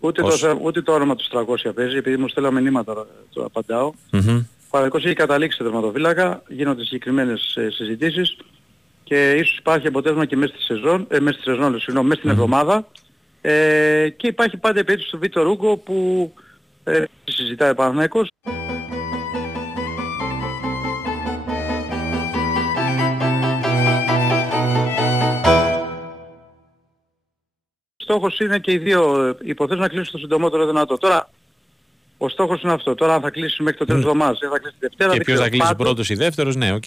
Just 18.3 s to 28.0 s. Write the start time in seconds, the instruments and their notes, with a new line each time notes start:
18.46 cello E2, viola B3, violin B4 G5
18.69 viola B3, violin B4
18.91 cello E2, viola B3, violin B4 B5
19.12 viola B3, violin B4
19.33 cello E2, viola B3, violin B4 A5
19.44 violin G5
19.55 viola B3, violin B4 A5
19.76 cello E2, viola B3, violin B4 B5
19.87 violin C6
19.97 viola B3, violin B4 D6
20.19 cello C2, viola C4, violin A4 C6
20.31 violin A5
20.39 viola C4, violin A4 B5
20.62 cello C2, viola C4, violin A4 C6
20.84 viola C4, violin A4
21.04 cello D#2, viola B3, violin A4 A5
21.26 viola B3, violin A4 F#5
21.48 cello D#2, viola B3, violin A4 D#5
21.69 viola B3, violin A4
21.91 cello E2, viola B3, violin G4 G5
22.13 viola B3, violin G4
22.33 cello E2, viola B3, violin G4 B5
22.56 viola B3, violin G4
22.76 cello C3, viola E4, violin G4 A5
22.88 violin G5
22.98 viola E4, violin G4 B5
23.20 cello C3, viola E4, violin G4 A5
23.42 viola E4, violin G4
23.63 cello B2, viola E4, violin G4 G5
23.86 viola E4, violin G4
24.08 cello B2, viola E4, violin G4 B5
24.18 violin A5
24.30 viola E4, violin G4 G5
24.51 cello B2, viola D#4, violin A4 F#5
24.75 viola D#4, violin A4
24.87 violin E5
24.97 cello B2, viola D#4, violin A4 F#5
25.21 viola D#4, violin A4
25.44 cello E2, viola E4, violin B4 G5